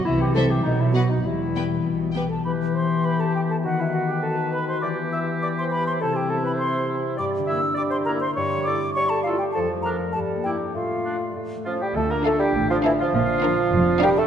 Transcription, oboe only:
\new Staff \with { instrumentName = "Oboe" } { \time 2/4 \key e \minor \tempo 4 = 101 r2 | r2 | g'2 | b'2 |
g'2 | e'2 | \key d \minor r8 e'8 r8 e'8 | r8 a'8 r8 a'8 |
r8 d'8 r8 e'8 | r8 d'8 r8 f'16 g'16 | a'16 bes'16 a'16 g'8 f'16 e'16 f'16 | f'4. g'16 a'16 | }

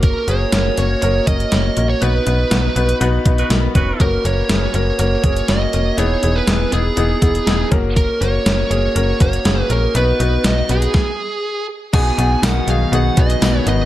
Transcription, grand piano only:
\new Staff \with { instrumentName = "Grand piano" } { \time 4/4 \key fis \major \tempo 4 = 121 << { r1 | r2. ais'8 b'8~ | b'8 r2. r8 | r1 |
r1 | r1 | r1 | } \\ { <ais cis' fis' ais'>8 <ais cis' fis' gis'>8 <ais cis' fis' ais'>8 <ais cis' fis' cis''>8 <ais cis' fis' ais'>8 <ais cis' fis' ais'>8 <ais cis' fis' ais'>8 <ais cis' fis' ais'>8 | <b dis' fis' b'>8 <b dis' fis' b'>8 <b dis' fis' b'>8 <b dis' fis' b'>8 <b dis' fis' b'>8 <b dis' fis' b'>8 r4 | <ais cis' fis' ais'>8 <ais cis' fis' ais'>8 <ais cis' fis' gis'>8 <ais cis' fis' ais'>8 <ais cis' fis' ais'>8 <ais cis' fis' gis'>8 <ais cis' fis' ais'>8 <ais cis' fis' ais'>8 | <b dis' e' gis'>8 <b dis' e' gis'>8 <b dis' e' gis'>8 <b dis' e' gis'>8 <b dis' e' gis'>8 <b dis' e' gis'>8 <b dis' e' gis'>8 <ais cis' fis' ais'>8~ |
<ais cis' fis' ais'>8 <ais cis' fis' ais'>8 <ais cis' fis' ais'>8 <ais cis' fis' gis'>8 <ais cis' fis' ais'>8 <ais cis' fis' ais'>8 <ais cis' fis' gis'>8 <ais cis' fis' ais'>8 | <b dis' fis' b'>8 <b dis' fis' b'>8 <b dis' fis' b'>8 <b dis' fis' b'>8 r2 | <b dis' fis' gis'>8 <b dis' fis' gis'>8 <b dis' fis' ais'>8 <b dis' fis' gis'>8 <b dis' fis' gis'>8 <b dis' fis' b'>8 <b dis' fis' b'>8 <b dis' fis' b'>8 | } >> }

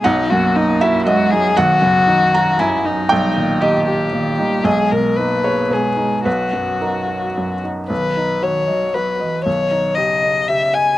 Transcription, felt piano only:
\new Staff \with { instrumentName = "Felt piano" } { \time 3/4 \key dis \phrygian \tempo 4 = 116 << { fis''4. e''8 dis''4 | fis''4. ais''8 gis''4 | g''4 dis''2 | dis''4. cis''8 b'4 |
b'4 ais'4. r8 | r2. | r2. | } \\ { b,,8 fis,8 dis'8 fis'8 fis,8 dis'8 | b,,8 fis,8 dis'8 fis'8 fis,8 dis'8 | b,,8 ais,8 dis'8 g'8 ais,8 dis'8 | b,,8 b,8 dis'8 gis'8 b,8 dis'8 |
b,,8 fis,8 dis'8 fis'8 fis,8 dis'8 | b,,8 dis'8 fis'8 dis''8 fis'8 dis''8 | b,,8 dis'8 g'8 dis''8 g'8 dis''8 | } >> }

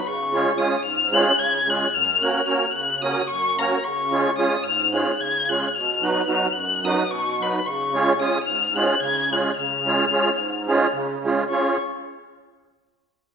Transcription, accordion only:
<<
  \new Staff \with { instrumentName = "Accordion" } { \time 7/8 \key des \mixolydian \tempo 4 = 110 r8 <aes des' f' aes' des''>8 <aes des' f' aes' des''>8 r8 <aes des' f' aes' des''>8 r8 <aes des' f' aes' des''>8 | r8 <bes des' ges' bes' des''>8 <bes des' ges' bes' des''>8 r8 <bes des' ges' bes' des''>8 r8 <bes des' ges' bes' des''>8 | r8 <aes des' f' aes' des''>8 <aes des' f' aes' des''>8 r8 <aes des' f' aes' des''>8 r8 <aes des' f' aes' des''>8 | r8 <ges ces' ees' ges' ces''>8 <ges ces' ees' ges' ces''>8 r8 <ges ces' ees' ges' ces''>8 r8 <ges ces' ees' ges' ces''>8 |
r8 <aes des' f' aes' des''>8 <aes des' f' aes' des''>8 r8 <aes des' f' aes' des''>8 r8 <aes des' f' aes' des''>8 | r8 <aes des' f' aes' des''>8 <aes des' f' aes' des''>8 r8 <aes des' f' aes' des''>8 r8 <aes des' f' aes' des''>8 | <des' f' aes' des''>8 r2. | }
  \new Staff \with { instrumentName = "Accordion" } { \clef bass \time 7/8 \key des \mixolydian des4 r8 aes,4 des4 | ges,4 r8 des4 ges,4 | des4 r8 aes,4 des4 | ces4 r8 ges,4 ces4 |
des4 r8 aes,4 des4 | des4 r8 aes,4 des4 | r2. r8 | }
>>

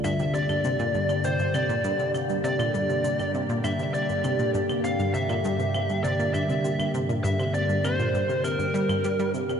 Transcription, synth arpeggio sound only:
\new Staff \with { instrumentName = "Synth arpeggio sound" } { \clef bass \time 4/4 \key g \dorian \tempo 4 = 100 g,16 c16 c16 g,16 c16 bes,16 g,16 c16 c16 g,16 c16 bes,16 g,16 c16 c16 g,16 | c16 bes,16 g,16 c16 c16 g,16 c16 bes,16 g,16 c16 c16 g,16 c16 bes,16 g,16 c16 | c16 g,16 c16 bes,16 g,16 c16 c16 g,16 c16 bes,16 g,16 c16 c16 g,16 c16 bes,16 | g,16 c16 c16 g,16 c16 bes,16 g,16 c16 c16 g,16 g16 g,16 g16 g16 c16 c16 | }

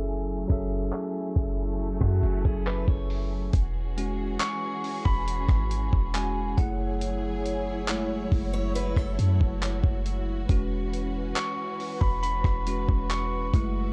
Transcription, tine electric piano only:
\new Staff \with { instrumentName = "Tine electric piano" } { \time 4/4 \key e \major \tempo 4 = 69 << { <fis cis' gis' a' e''>8 <fis cis' gis' a' e''>4 r2 r8 | r4 cis'''8. b''4~ b''16 gis''8 fis''8~ | fis''8 r2. r8 | r4 cis'''8. b''16 b''4 cis'''4 | } \\ { r1 | r8 <gis cis' fis'>2~ <gis cis' fis'>8 <gis cis' fis'>8 <a e' gis'>8~ | <a e' gis'>4 <gis a e'>8 r2 r8 | <gis cis' fis'>4. r4 <gis cis' fis'>8 r8 <gis a e'>8 | } >> }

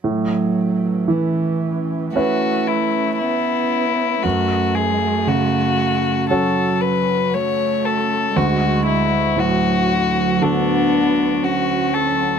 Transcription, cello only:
\new Staff \with { instrumentName = "Cello" } { \time 4/4 \key a \major \tempo 4 = 58 fis4 e4 a4 b4 | a2 fis4 a4 | gis4 fis4 b4 cis'4 | }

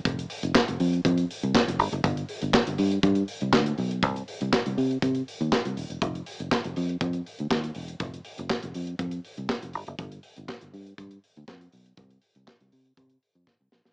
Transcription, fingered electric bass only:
\new Staff \with { instrumentName = "Fingered electric bass" } { \clef bass \time 4/4 \key f \mixolydian \tempo 4 = 121 f,,8 r16 f,,16 r16 f,,16 f,8 f,8 r16 c,16 r16 f,,16 g,,16 fis,,16 | g,,8 r16 g,,16 r16 g,,16 g,8 g,8 r16 c,16 d,8 b,,8 | c,8 r16 c,16 r16 c,16 c8 c8 r16 ees,16 r16 c,16 ees,,16 e,,16 | f,,8 r16 f,,16 r16 f,,16 f,8 f,8 r16 d,16 ees,8 e,,8 |
f,,8 r16 f,,16 r16 f,,16 f,8 f,8 r16 c,16 r16 f,,16 g,,16 fis,,16 | g,,8 r16 g,,16 r16 g,,16 g,8 g,8 r16 d,16 f,8 b,,8 | c,8 r16 c,16 r16 c,16 c8 c8 r16 f,16 r16 c,16 bes,,16 b,,16 | }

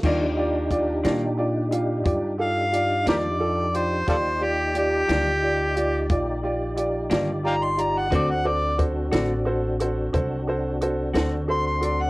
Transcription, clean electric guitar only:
\new Staff \with { instrumentName = "Clean electric guitar" } { \time 12/8 \key ees \lydian \tempo 4. = 59 <ees g bes d'>8 r4 <ees g bes d'>8 r2 r8 <ees g bes d'>8 r4 | r4. <ees g bes d'>8 r2 r8 <ees g bes d'>8 r4 | <d a c' fis'>8 r4 <d a c' fis'>8 r2 r8 <d a c' fis'>8 r4 | }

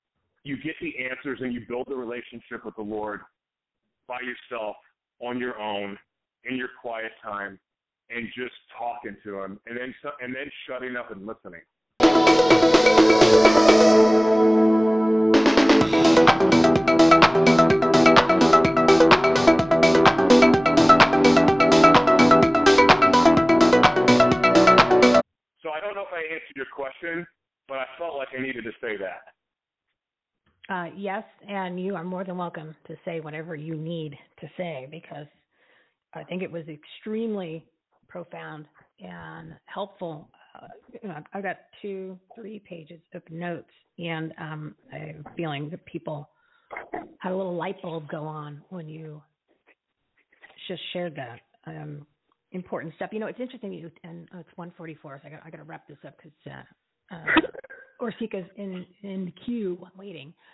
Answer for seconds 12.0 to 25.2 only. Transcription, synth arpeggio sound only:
\new Staff \with { instrumentName = "Synth arpeggio sound" } { \time 4/4 \key e \minor \tempo 4 = 127 e'16 e'16 e'16 b'16 e'16 e'16 e'16 b'16 e'16 e'16 e'16 b'16 e'16 e'16 e'16 b'16 | r1 | <e' e''>16 <e' e''>16 <e' e''>16 <b' b''>16 <g'' g'''>16 <g' g''>16 <b b'>16 <e'' e'''>16 <g' g''>16 <e'' e'''>16 <e' e''>16 <e'' e'''>16 <e'' e'''>16 <g' g''>16 <b b'>16 <e'' e'''>16 | <g' g''>16 <e'' e'''>16 <e' e''>16 <e'' e'''>16 <b' b''>16 <e'' e'''>16 <b b'>16 <e'' e'''>16 <e' e''>16 <e'' e'''>16 <g' g''>16 <b' b''>16 <fis' fis''>16 <e'' e'''>16 <b' b''>16 <e' e''>16 |
<e' e''>16 <e' e''>16 <e' e''>16 <b' b''>16 <g'' g'''>16 <g' g''>16 <b b'>16 <e'' e'''>16 <g' g''>16 <e'' e'''>16 <e' e''>16 <e'' e'''>16 <e'' e'''>16 <g' g''>16 <b b'>16 <e'' e'''>16 | <g' g''>16 <e'' e'''>16 <e' e''>16 <e'' e'''>16 <b' b''>16 <e'' e'''>16 <b b'>16 <e'' e'''>16 <e' e''>16 <e'' e'''>16 <g' g''>16 <b' b''>16 <fis' fis''>16 <e'' e'''>16 <b' b''>16 <e' e''>16 | <e' e''>16 <e' e''>16 <e' e''>16 <b' b''>16 <fis'' fis'''>16 <fis' fis''>16 <b b'>16 <e'' e'''>16 <fis' fis''>16 <e'' e'''>16 <e' e''>16 <e'' e'''>16 <e'' e'''>16 <fis' fis''>16 <b b'>16 <e'' e'''>16 | }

